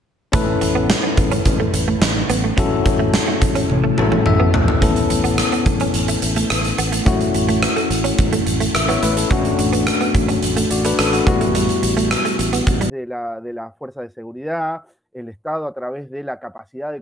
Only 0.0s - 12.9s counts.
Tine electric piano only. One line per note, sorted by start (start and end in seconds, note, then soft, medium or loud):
0.32 2.53 C#4 medium
0.32 2.53 E4 medium
0.32 2.54 A4 medium
0.32 2.54 B4 medium
2.57 3.95 C#4 medium
2.57 3.95 E4 medium
2.57 3.95 F#4 medium
2.57 3.96 A4 medium
3.97 4.81 C#4 medium
3.97 4.82 E4 soft
3.97 4.82 F#4 soft
3.97 4.82 A4 medium
4.26 4.78 E5 medium
4.81 7.02 B3 medium
4.81 7.02 C#4 medium
4.81 7.03 E4 medium
4.81 7.03 A4 medium
7.05 9.26 A3 medium
7.05 8.71 C#4 medium
7.05 8.71 E4 medium
7.05 8.72 F#4 medium
8.75 8.88 E5 medium
8.88 9.02 E4 medium
8.88 9.02 C#5 medium
9.02 9.16 B4 medium
9.17 9.29 C#4 soft
9.17 9.43 A4 medium
9.30 10.68 A3 medium
9.30 10.68 C#4 medium
9.30 10.68 D4 medium
9.30 10.69 F#4 medium
10.71 10.85 F#4 soft
10.71 10.84 D5 medium
10.85 10.99 D4 medium
10.85 10.98 B4 medium
10.99 11.13 C#4 soft
10.99 11.12 A4 medium
11.13 11.40 A3 soft
11.13 11.27 F#4 medium
11.26 12.90 G3 medium
11.26 12.90 B3 medium
11.26 12.90 E4 medium
11.26 12.90 F#4 medium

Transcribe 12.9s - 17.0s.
de la, de la fuerza de seguridad, el Estado a través de la capacidad de